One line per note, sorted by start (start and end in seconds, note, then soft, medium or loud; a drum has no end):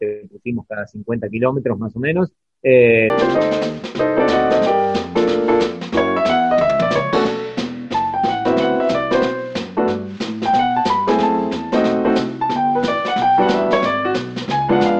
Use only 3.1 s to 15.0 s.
3.10 3.28 C2 medium
3.10 3.20 G4 medium
3.10 3.20 D5 medium
3.17 3.31 C5 medium
3.17 snare soft
3.22 3.31 C4 medium
3.22 3.31 F4 medium
3.22 3.31 G4 medium
3.29 3.61 D2 medium
3.29 brush sweep soft
3.29 kick soft
3.29 snare soft
3.34 3.63 D#4 medium
3.34 3.64 A4 medium
3.34 3.63 C5 medium
3.34 3.63 D#5 medium
3.40 snare soft
3.51 snare soft
3.61 3.81 D#2 medium
3.61 kick soft
3.61 snare medium
3.61 hi-hat pedal soft
3.82 muted upright bass stroke soft
3.82 snare soft
3.95 4.27 C2 medium
3.95 brush sweep soft
3.95 kick soft
3.95 snare soft
3.99 4.15 D#4 medium
3.99 4.16 A4 medium
3.99 4.18 C5 medium
3.99 4.18 D#5 medium
4.17 4.59 C4 medium
4.17 4.30 D4 medium
4.17 4.49 D#4 medium
4.17 4.31 F#4 medium
4.17 4.49 A4 medium
4.17 4.30 D5 medium
4.28 4.60 D2 medium
4.28 kick soft
4.28 snare medium
4.28 hi-hat pedal medium
4.32 4.51 F#4 medium
4.32 4.51 D5 medium
4.32 4.50 D#5 medium
4.32 4.51 F#5 medium
4.50 4.62 D#4 medium
4.50 4.62 A4 medium
4.50 4.62 C5 medium
4.50 4.62 D#5 medium
4.50 snare soft
4.61 4.93 G2 medium
4.61 brush sweep soft
4.61 kick soft
4.61 snare soft
4.66 4.95 G4 medium
4.66 4.95 A#4 medium
4.66 4.95 D5 medium
4.66 4.95 G5 medium
4.94 5.26 F2 medium
4.94 kick soft
4.94 snare medium
4.94 hi-hat pedal medium
5.15 5.46 A#3 medium
5.15 5.46 D4 medium
5.15 5.46 F4 medium
5.15 5.46 A4 medium
5.15 snare soft
5.27 5.47 A2 medium
5.27 brush sweep medium
5.27 kick soft
5.27 snare soft
5.48 5.59 A#3 medium
5.48 5.59 D4 medium
5.48 5.59 F4 medium
5.48 5.59 A4 medium
5.48 muted upright bass stroke soft
5.60 5.92 F2 medium
5.60 kick soft
5.60 snare medium
5.60 hi-hat pedal medium
5.81 snare soft
5.92 6.24 F#2 medium
5.92 6.12 A#3 medium
5.92 6.12 C#4 medium
5.92 6.12 E4 soft
5.92 6.12 F#4 medium
5.92 brush sweep soft
5.92 kick soft
5.92 snare soft
5.97 6.16 C#5 medium
6.16 6.27 E5 loud
6.25 6.57 E2 medium
6.25 kick soft
6.25 snare medium
6.25 hi-hat pedal medium
6.30 6.48 F#5 loud
6.51 6.61 D#5 medium
6.58 6.69 D2 medium
6.58 6.81 E5 loud
6.58 high tom soft
6.69 6.79 C#2 medium
6.69 high tom medium
6.79 6.90 A#1 medium
6.79 6.93 D5 medium
6.79 high tom medium
6.90 7.11 C#2 medium
6.90 snare medium
6.90 hi-hat pedal medium
6.95 7.14 C#5 medium
7.12 7.23 B2 medium
7.12 7.23 A3 medium
7.12 7.23 C#4 medium
7.12 7.24 D4 medium
7.12 7.24 F#4 medium
7.12 7.45 A4 medium
7.12 kick medium
7.12 crash medium
7.24 7.56 B1 medium
7.24 brush sweep soft
7.24 kick soft
7.24 snare soft
7.57 7.89 E1 medium
7.57 kick soft
7.57 snare medium
7.57 hi-hat pedal medium
7.90 8.22 F#1 medium
7.90 8.13 A5 medium
7.90 brush sweep soft
7.90 kick soft
7.90 snare soft
8.14 8.24 G5 medium
8.23 8.55 A1 medium
8.23 kick soft
8.23 snare medium
8.23 hi-hat pedal medium
8.28 8.47 F#5 medium
8.45 8.87 B3 medium
8.45 8.87 C4 medium
8.45 8.87 E4 medium
8.45 8.87 F#4 medium
8.45 8.57 E5 medium
8.45 snare soft
8.56 8.76 D2 medium
8.56 8.79 F#5 medium
8.56 brush sweep soft
8.56 kick soft
8.56 snare soft
8.77 8.90 E5 medium
8.77 muted upright bass stroke soft
8.89 9.21 C2 medium
8.89 kick soft
8.89 snare medium
8.89 hi-hat pedal soft
8.94 9.12 D5 medium
9.10 9.21 B3 medium
9.10 9.21 C4 medium
9.10 9.21 E4 medium
9.10 9.21 F#4 medium
9.10 9.53 C5 medium
9.10 snare soft
9.22 9.54 B1 medium
9.22 brush sweep soft
9.22 kick soft
9.22 snare soft
9.55 9.87 F#2 medium
9.55 kick soft
9.55 snare medium
9.55 hi-hat pedal medium
9.77 9.87 A3 medium
9.77 9.87 B3 medium
9.77 9.87 D4 medium
9.77 9.87 F#4 medium
9.88 10.20 G2 medium
9.88 brush sweep soft
9.88 kick soft
9.88 snare soft
10.20 10.52 A2 medium
10.20 kick soft
10.20 snare medium
10.20 hi-hat pedal soft
10.42 10.55 G5 medium
10.42 snare soft
10.53 10.84 B2 medium
10.53 brush sweep soft
10.53 kick soft
10.53 snare soft
10.59 10.77 F#5 medium
10.76 10.87 A5 medium
10.85 11.17 G2 medium
10.85 kick soft
10.85 snare medium
10.85 hi-hat pedal medium
10.89 11.08 B5 medium
11.07 11.49 A3 medium
11.07 11.50 C4 medium
11.07 11.50 E4 medium
11.07 11.50 G#4 medium
11.07 11.19 G#5 medium
11.07 snare soft
11.18 11.51 F#2 medium
11.18 brush sweep soft
11.18 kick soft
11.18 snare soft
11.23 11.71 A5 medium
11.51 11.83 E2 medium
11.51 kick soft
11.51 snare medium
11.51 hi-hat pedal soft
11.72 12.03 A3 medium
11.72 12.03 C4 medium
11.72 12.04 D#4 medium
11.72 12.04 F#4 medium
11.72 12.16 D#5 medium
11.72 snare soft
11.84 12.04 B1 medium
11.84 brush sweep soft
11.84 kick soft
11.84 snare soft
12.04 12.16 A3 medium
12.04 12.16 C4 medium
12.04 12.16 D#4 medium
12.04 12.16 F#4 medium
12.04 muted upright bass stroke soft
12.16 12.49 C2 medium
12.16 kick soft
12.16 snare medium
12.16 hi-hat pedal medium
12.41 12.51 A5 medium
12.50 12.82 G1 medium
12.50 brush sweep soft
12.50 kick soft
12.50 snare soft
12.56 12.74 G5 medium
12.75 12.85 B4 medium
12.83 13.02 A1 medium
12.83 kick soft
12.83 snare medium
12.83 hi-hat pedal soft
12.88 13.06 D5 medium
13.05 13.17 F#5 medium
13.05 snare soft
13.16 13.48 B1 medium
13.16 brush sweep soft
13.16 kick soft
13.16 snare soft
13.22 13.39 G5 loud
13.37 13.79 G3 medium
13.37 13.79 B3 medium
13.37 13.80 D4 medium
13.37 13.80 F#4 medium
13.41 13.51 F#5 medium
13.48 13.68 A1 medium
13.48 kick soft
13.48 snare medium
13.48 hi-hat pedal medium
13.54 13.72 E5 medium
13.70 13.83 C#5 medium
13.70 muted upright bass stroke soft
13.70 snare soft
13.82 14.13 G#1 medium
13.82 14.04 D5 medium
13.82 brush sweep soft
13.82 kick soft
13.82 snare soft
14.05 14.11 F#4 medium
14.14 14.46 B1 medium
14.14 kick soft
14.14 snare medium
14.14 hi-hat pedal medium
14.36 snare soft
14.48 14.79 C#2 medium
14.48 14.70 G#5 medium
14.48 brush sweep soft
14.48 kick soft
14.48 snare soft
14.69 15.00 G#3 medium
14.69 15.00 B3 medium
14.69 15.00 D4 medium
14.69 15.00 F4 medium
14.69 14.82 F#5 medium
14.80 15.00 F2 medium
14.80 kick soft
14.80 snare medium
14.80 hi-hat pedal medium
14.86 15.00 F5 medium